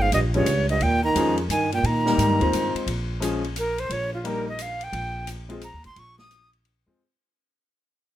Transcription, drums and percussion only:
0.12 hi-hat pedal, ride
0.34 ride
0.46 hi-hat pedal, ride
0.69 ride
0.81 ride
1.16 hi-hat pedal, ride
1.38 ride
1.50 hi-hat pedal, ride
1.72 ride
1.84 ride
2.06 snare
2.19 hi-hat pedal, ride
2.41 ride
2.53 hi-hat pedal, ride
2.76 ride
2.87 ride
3.22 hi-hat pedal, ride
3.44 ride
3.56 hi-hat pedal, ride
3.78 ride
3.90 ride
4.25 ride
4.59 hi-hat pedal, ride
4.81 ride
4.93 ride
5.27 hi-hat pedal, ride
5.50 ride
5.61 hi-hat pedal, ride
5.84 ride
5.96 ride
6.19 snare
6.31 hi-hat pedal, ride
6.53 ride
6.65 ride

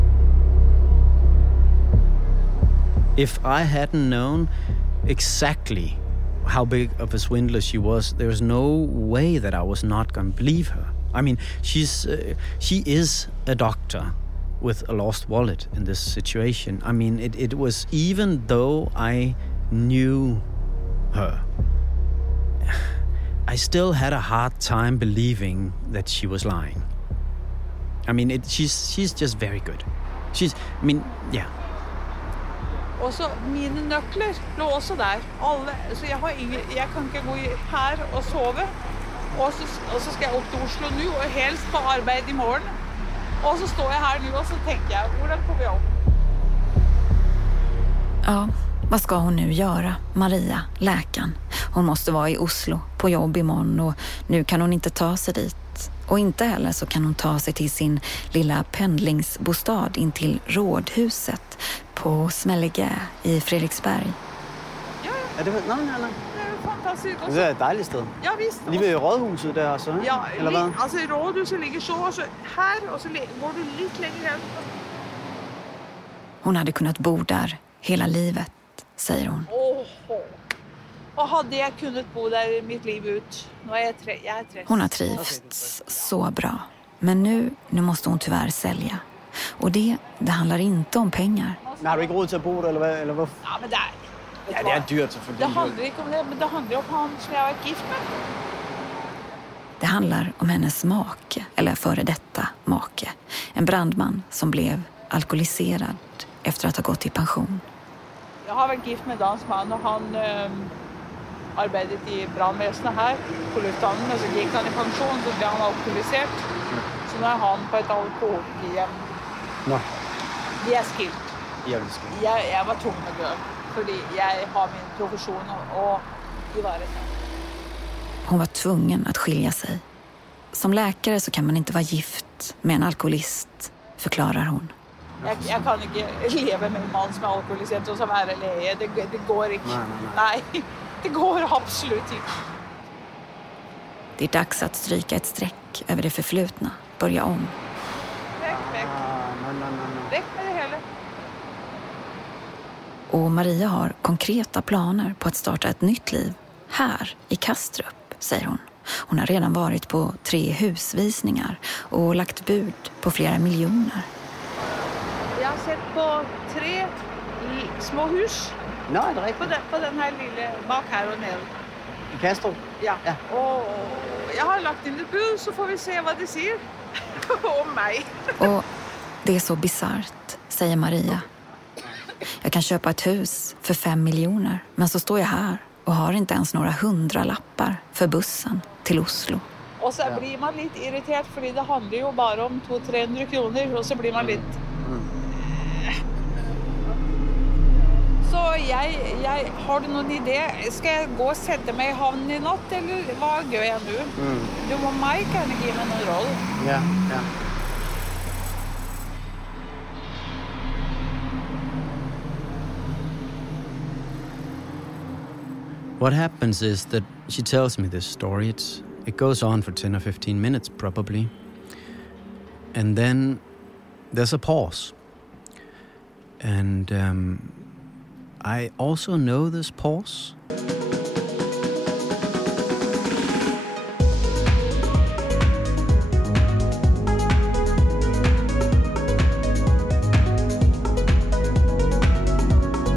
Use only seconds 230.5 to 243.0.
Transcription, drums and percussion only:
230.58 closed hi-hat, cabasa
230.69 snare, closed hi-hat, cabasa
230.81 closed hi-hat, cabasa
230.93 snare, open hi-hat
231.05 closed hi-hat, cabasa
231.16 snare, closed hi-hat, cabasa
231.29 closed hi-hat, cabasa
231.40 snare, open hi-hat
231.52 closed hi-hat, cabasa
231.64 snare, closed hi-hat, cabasa
231.76 closed hi-hat, cabasa
231.87 snare, open hi-hat
231.99 closed hi-hat, cabasa
232.11 snare, closed hi-hat, cabasa
232.23 snare, closed hi-hat, cabasa
232.35 snare, open hi-hat
232.47 snare, closed hi-hat, cabasa
232.58 snare, closed hi-hat, cabasa
232.70 snare, closed hi-hat, cabasa
232.82 snare, open hi-hat
232.94 snare, closed hi-hat, cabasa
233.06 snare, closed hi-hat, cabasa
233.12 snare
233.18 snare, open hi-hat, cabasa
233.23 snare
233.29 snare, open hi-hat
233.35 snare
233.41 snare, closed hi-hat, cabasa
233.47 snare
234.00 kick, closed hi-hat, cabasa
234.12 closed hi-hat, cabasa
234.24 open hi-hat
234.36 closed hi-hat, cabasa
234.47 kick, clap, closed hi-hat, cabasa
234.59 closed hi-hat, cabasa
234.71 open hi-hat
234.83 cross-stick, closed hi-hat, cabasa
234.94 kick, closed hi-hat, cabasa
235.07 closed hi-hat, cabasa
235.18 cross-stick, open hi-hat
235.30 closed hi-hat, cabasa
235.41 kick, clap, closed hi-hat, cabasa
235.54 closed hi-hat, cabasa
235.65 open hi-hat
235.77 closed hi-hat, cabasa
235.89 kick, closed hi-hat, cabasa
236.01 closed hi-hat, cabasa
236.13 kick, open hi-hat
236.25 closed hi-hat, cabasa
236.36 kick, clap, closed hi-hat, cabasa
236.48 closed hi-hat, cabasa
236.60 open hi-hat
236.72 closed hi-hat, cabasa
236.83 kick, closed hi-hat, cabasa
236.96 open hi-hat, cabasa
237.07 cross-stick, open hi-hat
237.19 closed hi-hat, cabasa
237.30 kick, clap, closed hi-hat, cabasa
237.43 closed hi-hat, cabasa
237.54 open hi-hat
237.66 closed hi-hat, cabasa
237.78 kick, closed hi-hat, cabasa
237.90 closed hi-hat, cabasa
238.01 open hi-hat
238.14 closed hi-hat, cabasa
238.25 kick, clap, closed hi-hat, cabasa
238.37 closed hi-hat, cabasa
238.49 open hi-hat
238.61 cross-stick, closed hi-hat, cabasa
238.72 kick, closed hi-hat, cabasa
238.84 closed hi-hat, cabasa
238.96 cross-stick, open hi-hat
239.08 closed hi-hat, cabasa
239.19 kick, clap, closed hi-hat, cabasa
239.32 closed hi-hat, cabasa
239.43 open hi-hat
239.55 closed hi-hat, cabasa
239.67 kick, closed hi-hat, cabasa
239.79 closed hi-hat, cabasa
239.90 kick, open hi-hat
240.03 closed hi-hat, cabasa
240.14 kick, clap, closed hi-hat, cabasa
240.26 closed hi-hat, cabasa
240.38 open hi-hat
240.50 closed hi-hat, cabasa
240.61 kick, closed hi-hat, cabasa
240.73 open hi-hat, cabasa
240.85 cross-stick, open hi-hat
240.97 closed hi-hat, cabasa
241.08 kick, clap, closed hi-hat, cabasa
241.21 closed hi-hat, cabasa
241.32 open hi-hat
241.44 closed hi-hat, cabasa
241.56 kick, closed hi-hat, cabasa
241.68 closed hi-hat, cabasa
241.79 open hi-hat
241.92 closed hi-hat, cabasa
242.03 kick, clap, closed hi-hat, cabasa
242.15 closed hi-hat, cabasa
242.27 open hi-hat
242.39 cross-stick, closed hi-hat, cabasa
242.50 kick, closed hi-hat, cabasa
242.62 closed hi-hat, cabasa
242.74 cross-stick, open hi-hat
242.86 closed hi-hat, cabasa

